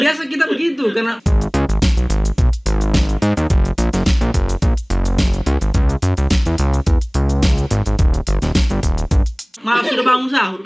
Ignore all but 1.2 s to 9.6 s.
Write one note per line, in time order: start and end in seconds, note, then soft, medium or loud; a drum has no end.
1.26 1.48 G#1 loud
1.26 kick loud
1.26 closed hi-hat medium
1.26 cabasa medium
1.41 closed hi-hat soft
1.41 cabasa soft
1.54 1.65 C#2 loud
1.54 open hi-hat loud
1.69 1.79 G#1 medium
1.69 closed hi-hat soft
1.69 cabasa medium
1.82 kick loud
1.82 snare loud
1.82 closed hi-hat medium
1.82 cabasa medium
1.97 2.07 B1 medium
1.97 closed hi-hat soft
1.97 cabasa soft
2.10 2.31 G#1 medium
2.10 open hi-hat loud
2.25 closed hi-hat soft
2.25 cabasa medium
2.38 2.49 B1 medium
2.38 kick loud
2.38 closed hi-hat medium
2.38 cabasa medium
2.53 closed hi-hat soft
2.53 cabasa soft
2.66 3.17 G#1 medium
2.66 open hi-hat loud
2.81 closed hi-hat soft
2.81 cabasa medium
2.94 kick loud
2.94 snare loud
2.94 closed hi-hat medium
2.94 cabasa medium
3.09 closed hi-hat soft
3.09 cabasa soft
3.22 3.34 G#2 loud
3.22 open hi-hat loud
3.37 3.47 D#2 medium
3.37 open hi-hat medium
3.37 cabasa medium
3.50 3.72 F#1 loud
3.50 kick loud
3.50 closed hi-hat medium
3.50 cabasa medium
3.65 closed hi-hat soft
3.65 cabasa soft
3.78 3.90 A#1 loud
3.78 open hi-hat medium
3.93 4.03 F#1 medium
3.93 snare soft
3.93 closed hi-hat soft
3.93 cabasa medium
4.06 kick loud
4.06 snare loud
4.06 closed hi-hat medium
4.06 cabasa medium
4.21 4.31 A#1 medium
4.21 closed hi-hat soft
4.21 cabasa soft
4.34 4.56 F#1 loud
4.34 kick medium
4.34 open hi-hat loud
4.49 closed hi-hat soft
4.49 cabasa medium
4.62 4.74 A#1 medium
4.62 kick loud
4.62 closed hi-hat medium
4.62 cabasa medium
4.77 closed hi-hat soft
4.77 cabasa soft
4.90 5.41 F#1 medium
4.90 open hi-hat loud
5.05 closed hi-hat soft
5.05 cabasa medium
5.18 kick loud
5.18 snare loud
5.18 closed hi-hat medium
5.18 cabasa medium
5.33 closed hi-hat soft
5.33 cabasa soft
5.46 5.58 C#2 loud
5.46 open hi-hat loud
5.61 5.71 G#1 medium
5.61 closed hi-hat soft
5.61 cabasa medium
5.74 5.96 C#2 loud
5.74 kick loud
5.74 closed hi-hat medium
5.74 cabasa medium
5.89 closed hi-hat soft
5.89 cabasa soft
6.02 6.14 F#2 loud
6.02 open hi-hat medium
6.17 6.28 C#2 medium
6.17 closed hi-hat soft
6.17 cabasa medium
6.30 kick loud
6.30 snare loud
6.30 closed hi-hat medium
6.30 cabasa medium
6.45 6.56 E2 medium
6.45 closed hi-hat soft
6.45 cabasa soft
6.58 6.80 C#2 loud
6.58 open hi-hat loud
6.74 closed hi-hat soft
6.74 cabasa medium
6.86 6.98 E2 medium
6.86 kick loud
6.86 closed hi-hat medium
6.86 cabasa medium
7.01 closed hi-hat soft
7.01 cabasa soft
7.14 7.66 C#2 medium
7.14 open hi-hat loud
7.29 closed hi-hat soft
7.29 cabasa medium
7.42 kick loud
7.42 snare loud
7.42 closed hi-hat medium
7.42 cabasa medium
7.58 closed hi-hat soft
7.58 cabasa soft
7.71 7.82 G#1 loud
7.71 open hi-hat loud
7.86 7.96 G#1 medium
7.86 open hi-hat medium
7.86 cabasa medium
7.99 8.21 D#1 loud
7.99 kick loud
7.99 closed hi-hat medium
7.99 cabasa medium
8.14 closed hi-hat soft
8.14 cabasa soft
8.27 8.39 G1 loud
8.27 open hi-hat loud
8.42 8.52 D#1 medium
8.42 snare soft
8.42 closed hi-hat soft
8.42 cabasa medium
8.55 kick loud
8.55 snare loud
8.55 closed hi-hat medium
8.55 cabasa medium
8.70 8.80 G1 medium
8.70 closed hi-hat soft
8.70 cabasa soft
8.83 9.05 D#1 loud
8.83 kick medium
8.83 open hi-hat loud
8.98 closed hi-hat soft
8.98 cabasa medium
9.11 9.22 G1 medium
9.11 kick loud
9.11 closed hi-hat medium
9.11 cabasa medium
9.26 closed hi-hat soft
9.26 cabasa soft
9.39 open hi-hat loud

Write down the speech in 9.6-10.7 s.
malah sudah bangun sahur.